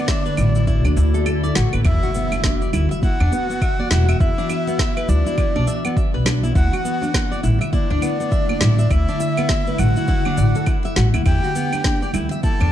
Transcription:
Already playing: ambient pad D3 A3 F#4, soft synth lead D5
0.08 nylon-string guitar E5, kick, snare, high conga, shaker
0.26 nylon-string guitar B4, shaker
0.37 upright bass A1, nylon-string guitar E4, low conga, claves, shaker
0.55 nylon-string guitar E4, shaker
0.67 nylon-string guitar E4, kick, swell, shaker
0.85 upright bass D2, nylon-string guitar D4, muted conga, high conga, claves, shaker
0.96 upright bass D2, nylon-string guitar E4, muted conga, shaker
1.14 nylon-string guitar A4, high conga, shaker
1.26 nylon-string guitar A4, claves, shaker
1.43 nylon-string guitar D5, shaker
1.55 upright bass A1, nylon-string guitar F#4, snare, muted conga, low conga, shaker
1.73 upright bass A1, nylon-string guitar B4, high conga, claves, shaker
1.85 upright bass E2, ambient pad E3 B3 F#4, nylon-string guitar E4, soft synth lead E5, kick, impact, claves, shaker
2.03 nylon-string guitar F#4, shaker
2.15 nylon-string guitar B3, shaker
2.32 nylon-string guitar D4, muted conga, claves, shaker
2.44 nylon-string guitar D4, kick, snare, high conga, shaker
2.62 nylon-string guitar D5, shaker
2.73 upright bass D2, nylon-string guitar E4, low conga, claves, shaker
2.91 nylon-string guitar E5, shaker
3.02 nylon-string guitar E4, soft synth lead F#5, kick, high conga, shaker
3.20 upright bass E2, nylon-string guitar D4, claves
3.32 nylon-string guitar B3, muted conga, shaker
3.50 nylon-string guitar B3, shaker
3.62 nylon-string guitar E5, kick, claves, shaker
3.79 nylon-string guitar D5, high conga
3.91 upright bass E1, nylon-string guitar E4, snare, low conga, shaker
4.08 nylon-string guitar E5, muted conga, claves, shaker
4.20 upright bass E2, nylon-string guitar E4, soft synth lead E5, kick, shaker
4.38 nylon-string guitar D4, shaker
4.50 nylon-string guitar E5, claves, shaker
4.67 nylon-string guitar B3, muted conga, shaker
4.79 nylon-string guitar E5, kick, snare, high conga, shaker
4.97 nylon-string guitar B4, claves, shaker
5.09 upright bass D2, nylon-string guitar E4, soft synth lead D5, low conga, shaker
5.26 nylon-string guitar E4, shaker
5.38 nylon-string guitar E4, kick, claves, shaker
5.55 upright bass B1, nylon-string guitar D4, high conga
5.67 nylon-string guitar E5, muted conga, shaker
5.85 nylon-string guitar B3, claves, shaker
5.97 nylon-string guitar E5, kick, shaker
6.14 upright bass B1, nylon-string guitar B4
6.26 nylon-string guitar D4, snare, muted conga, low conga, claves, shaker
6.43 nylon-string guitar E4, high conga, shaker
6.55 upright bass D2, ambient pad D3 A3 E4, nylon-string guitar E4, soft synth lead F#5, kick, shaker
6.73 nylon-string guitar F#4, claves, shaker
6.85 nylon-string guitar B3, shaker
7.02 nylon-string guitar D4, muted conga, shaker
7.14 nylon-string guitar D4, kick, snare, high conga, claves, shaker
7.32 nylon-string guitar D5, shaker
7.43 upright bass A1, nylon-string guitar E4, low conga, shaker
7.61 nylon-string guitar E5, claves, shaker
7.73 nylon-string guitar E4, soft synth lead D5, kick, high conga, shaker
7.90 upright bass D2, nylon-string guitar D4
8.02 nylon-string guitar B3, muted conga, claves, shaker
8.20 nylon-string guitar B3, shaker
8.32 nylon-string guitar E5, kick, shaker
8.49 nylon-string guitar D5, high conga, claves
8.61 upright bass A1, nylon-string guitar E4, snare, low conga, shaker
8.78 nylon-string guitar E5, muted conga, shaker
8.91 upright bass D2, nylon-string guitar E4, soft synth lead E5, kick, claves, shaker
9.08 nylon-string guitar D4, shaker
9.20 nylon-string guitar E5, shaker
9.37 nylon-string guitar B3, muted conga, claves, shaker
9.49 nylon-string guitar E5, kick, snare, high conga, shaker
9.67 nylon-string guitar B4, shaker
9.78 upright bass A1, nylon-string guitar E4, soft synth lead F#5, low conga, claves, shaker
9.96 nylon-string guitar E4, shaker
10.08 nylon-string guitar E4, kick, shaker
10.25 nylon-string guitar D4, high conga, claves
10.37 upright bass A1, nylon-string guitar D5, muted conga, shaker
10.55 nylon-string guitar A4, shaker
10.66 nylon-string guitar E4, kick, claves, shaker
10.85 nylon-string guitar E5, shaker
10.96 upright bass A1, nylon-string guitar F#4, snare, muted conga, low conga, shaker
11.14 upright bass D2, nylon-string guitar E4, high conga, claves, shaker
11.26 upright bass E2, ambient pad E3 F#3 B3, nylon-string guitar E4, soft synth lead G5, kick, claves, shaker
11.44 nylon-string guitar F#4, shaker
11.55 nylon-string guitar B3, shaker
11.73 nylon-string guitar D4, muted conga, claves, shaker
11.84 nylon-string guitar D4, kick, snare, high conga, shaker
12.02 nylon-string guitar D5, shaker
12.13 upright bass D2, nylon-string guitar E4, low conga, claves, shaker
12.31 nylon-string guitar E5, shaker
12.43 nylon-string guitar E4, soft synth lead A5, kick, high conga, shaker
12.60 upright bass E2, nylon-string guitar D4, claves

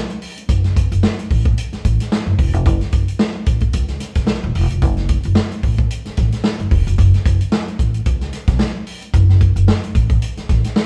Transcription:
0.10 closed hi-hat
0.22 open hi-hat
0.38 closed hi-hat
0.49 upright bass F#1, kick, closed hi-hat
0.64 snare, closed hi-hat
0.77 kick, closed hi-hat
0.92 upright bass F#1, closed hi-hat
1.03 snare
1.19 closed hi-hat
1.31 upright bass A1, kick, open hi-hat
1.45 kick, closed hi-hat
1.58 closed hi-hat
1.73 muted upright bass stroke, snare, closed hi-hat
1.85 upright bass A1, kick, closed hi-hat
2.00 snare, closed hi-hat
2.12 snare
2.27 upright bass F#1
2.39 upright bass E1, kick, open hi-hat
2.53 upright bass F1, closed hi-hat
2.66 upright bass F#1, kick, closed hi-hat
2.81 snare, closed hi-hat
2.92 upright bass F#1, kick, closed hi-hat
3.08 closed hi-hat
3.19 snare
3.46 upright bass A1, kick, closed hi-hat
3.60 kick, closed hi-hat
3.73 upright bass C#2, kick, closed hi-hat
3.88 snare, closed hi-hat
4.00 snare, closed hi-hat
4.15 upright bass B1, kick, snare, closed hi-hat
4.27 snare
4.44 upright bass D#1
4.55 upright bass E1, open hi-hat
4.70 closed hi-hat
4.82 upright bass F#1, kick, closed hi-hat
4.97 snare, closed hi-hat
5.09 kick, closed hi-hat
5.23 upright bass F#1, closed hi-hat
5.35 snare
5.51 closed hi-hat
5.63 upright bass A1, kick, open hi-hat
5.78 kick, closed hi-hat
5.91 closed hi-hat
6.05 muted upright bass stroke, snare, closed hi-hat
6.17 upright bass A1, kick, snare, closed hi-hat
6.32 snare, closed hi-hat
6.44 snare
6.59 upright bass F#1, closed hi-hat
6.71 upright bass E1, kick, open hi-hat
6.87 upright bass F1, closed hi-hat
6.98 upright bass F#1, kick, closed hi-hat
7.14 snare, closed hi-hat
7.26 upright bass F#1, kick, closed hi-hat
7.41 closed hi-hat
7.52 snare
7.68 closed hi-hat
7.79 upright bass A1, kick, closed hi-hat
7.94 closed hi-hat
8.06 upright bass C#2, kick, closed hi-hat
8.21 snare, closed hi-hat
8.33 snare, closed hi-hat
8.48 upright bass B1, kick, snare, closed hi-hat
8.59 snare
8.87 open hi-hat
9.02 closed hi-hat
9.14 upright bass F#1, kick, closed hi-hat
9.29 snare
9.41 kick, closed hi-hat
9.56 upright bass F#1, closed hi-hat
9.68 snare
9.84 closed hi-hat
9.95 upright bass A1, kick, closed hi-hat
10.10 kick, closed hi-hat
10.22 closed hi-hat
10.37 muted upright bass stroke, snare, closed hi-hat
10.49 upright bass A1, kick, snare, closed hi-hat
10.64 snare, closed hi-hat
10.76 snare

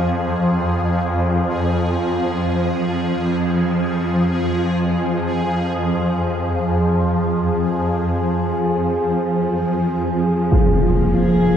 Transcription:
Already playing: synth drone F2 F3, synth texture G#4
10.52 synth drone F2 F3, cello section F3, synth texture F4, impact
10.88 cello section A#3
11.15 cello section G#4

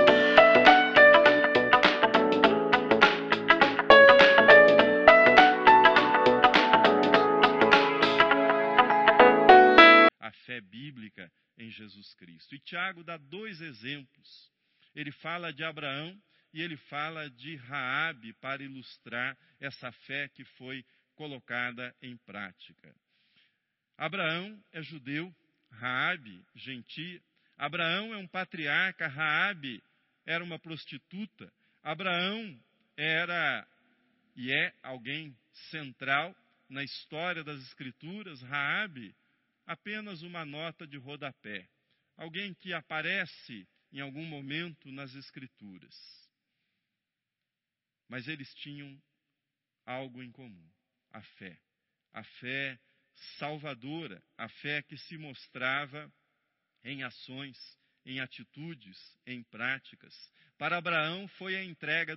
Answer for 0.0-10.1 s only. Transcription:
Already playing: tine electric piano E3 B3, grand piano D5
0.07 fm bass B1, tine electric piano F#3 B3 D4 A4, clean electric guitar A3, kick, closed hi-hat, crash
0.37 fm bass B2, clean electric guitar B3, grand piano E5, closed hi-hat
0.55 fm bass B2, muted clean electric guitar stroke, kick, closed hi-hat
0.66 clean electric guitar D4, grand piano F#5, snare, clap, closed hi-hat
0.96 fm bass B1, grand piano D5, muted clean electric guitar stroke, kick, closed hi-hat
1.14 clean electric guitar E4, closed hi-hat
1.26 fm bass B1, clean electric guitar D4, snare, closed hi-hat
1.44 muted clean electric guitar stroke
1.55 fm bass B2, kick, closed hi-hat
1.73 clean electric guitar B3, kick, closed hi-hat
1.84 muted clean electric guitar stroke, snare, clap, closed hi-hat
2.03 fm bass B1, clean electric guitar A3
2.14 fm bass G1, tine electric piano F#3 B3 D4 A4, clean electric guitar A3, closed hi-hat
2.32 fm bass G#1, closed hi-hat
2.43 fm bass A1, tine electric piano E3 A3 C#4 G4, clean electric guitar A3, closed hi-hat
2.51 tine electric piano G#4
2.73 fm bass A2, clean electric guitar B3, kick, closed hi-hat
2.91 fm bass A2, muted clean electric guitar stroke, kick, closed hi-hat
3.02 clean electric guitar C#4, snare, clap, closed hi-hat
3.32 fm bass A1, muted clean electric guitar stroke, closed hi-hat
3.50 clean electric guitar E4, closed hi-hat
3.61 fm bass A1, clean electric guitar C#4, snare, closed hi-hat
3.79 muted clean electric guitar stroke
3.90 fm bass A2, grand piano C#5, closed hi-hat
4.09 clean electric guitar B3, kick, closed hi-hat
4.20 muted clean electric guitar stroke, snare, clap, closed hi-hat
4.38 fm bass B1, clean electric guitar A3
4.48 fm bass A1, tine electric piano E3 A3 C#4 G#4, clean electric guitar A3, grand piano D5, closed hi-hat
4.68 fm bass A#1, closed hi-hat
4.78 fm bass B1, analog synth pad D3 A3 B3 F#4, tine electric piano F#3 B3 D4 A4, clean electric guitar A3, kick, closed hi-hat
5.08 fm bass B2, clean electric guitar B3, grand piano E5, closed hi-hat
5.26 fm bass B2, muted clean electric guitar stroke, kick, closed hi-hat
5.38 clean electric guitar D4, grand piano F#5, snare, clap, closed hi-hat
5.67 fm bass B1, grand piano A5, muted clean electric guitar stroke, kick, closed hi-hat
5.85 clean electric guitar E4, closed hi-hat
5.96 fm bass B1, clean electric guitar D4, snare, closed hi-hat
6.15 muted clean electric guitar stroke
6.26 fm bass B2, kick, closed hi-hat
6.44 clean electric guitar B3, kick, closed hi-hat
6.55 muted clean electric guitar stroke, snare, clap, closed hi-hat
6.73 fm bass B1, clean electric guitar A3
6.84 fm bass G1, tine electric piano F#3 B3 D4 G#4, clean electric guitar A3, closed hi-hat
7.03 fm bass G#1, closed hi-hat
7.14 fm bass A1, analog synth pad C#3 E4 G#4, tine electric piano E3 A3 C#4 G#4, clean electric guitar A3, closed hi-hat, tambourine
7.43 fm bass A2, clean electric guitar B3, kick, closed hi-hat, tambourine
7.61 fm bass A2, muted clean electric guitar stroke, kick, closed hi-hat
7.73 clean electric guitar C#4, snare, clap, closed hi-hat, tambourine
8.02 fm bass A1, muted clean electric guitar stroke, open hi-hat, tambourine
8.20 clean electric guitar E4, kick, closed hi-hat
8.31 clean electric guitar C#4
8.50 muted clean electric guitar stroke
8.79 clean electric guitar B3
8.90 tine electric piano G#5, muted clean electric guitar stroke
9.08 clean electric guitar A3
9.20 tine electric piano E3 A3 C#4 G#4 E5, clean electric guitar A3, grand piano B3
9.49 analog synth pad D3 A3 B3 F#4, tine electric piano A3 B3 D4 F#4 B4, grand piano F#4
9.78 grand piano E4

